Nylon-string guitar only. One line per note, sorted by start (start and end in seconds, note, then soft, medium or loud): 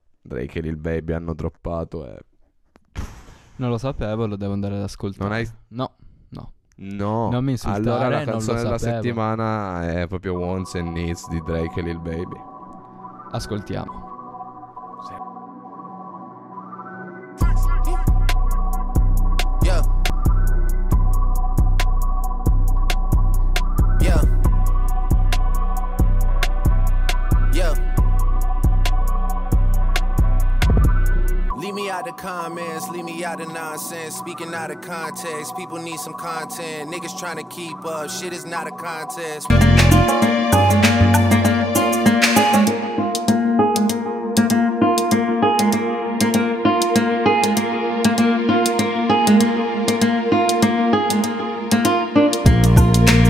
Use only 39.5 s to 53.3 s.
39.61 39.77 A#3 medium
39.92 40.21 F4 medium
40.22 40.51 A#3 medium
40.53 40.68 G#4 medium
40.70 40.82 G#3 medium
40.83 41.29 A#3 medium
41.31 41.39 A#3 medium
41.45 41.61 A#3 medium
41.75 42.04 F4 medium
42.06 42.35 A#3 medium
42.36 42.52 G#4 loud
42.54 42.66 G#3 medium
42.67 42.83 A#3 medium
42.98 43.27 F4 medium
43.28 43.57 A#3 medium
43.59 43.74 G#4 medium
43.76 43.88 G#3 medium
43.89 44.35 A#3 medium
44.37 44.45 A#3 medium
44.50 44.67 A#3 medium
44.81 45.11 F4 medium
45.12 45.41 A#3 medium
45.42 45.58 G#4 medium
45.59 45.71 G#3 medium
45.73 46.19 A#3 medium
46.21 46.28 A#3 medium
46.34 46.51 A#3 medium
46.65 46.94 F4 medium
46.95 47.25 A#3 medium
47.26 47.41 G#4 medium
47.43 47.55 G#3 medium
47.57 48.03 A#3 medium
48.05 48.12 A#3 medium
48.18 48.34 A#3 medium
48.49 48.78 F4 medium
48.79 49.08 A#3 medium
49.09 49.25 G#4 medium
49.27 49.39 G#3 medium
49.40 49.86 A#3 medium
49.88 49.96 A#3 medium
50.01 50.18 A#3 medium
50.32 50.61 F4 medium
50.62 50.92 A#3 medium
50.93 51.09 G#4 medium
51.10 51.22 G#3 medium
51.24 51.39 A#3 medium
51.72 51.84 A#3 medium
51.85 52.01 F4 medium
52.15 52.25 D4 medium
52.46 52.63 A#3 medium
52.77 53.06 F4 medium
53.08 53.29 A#3 medium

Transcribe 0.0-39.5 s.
Drake e Lil Baby hanno droppato e... Non lo sapevo, lo devo andare ad ascoltare. Non hai... No, no. No, Non mi insultare, allora la canzone della settimana è proprio Wants and Needs di Drake e Lil Baby. Ascoltiamo. The comments, leave me out of nonsense. Speaking out of context, people need some content. Niggas trying to keep up, shit is not a contest.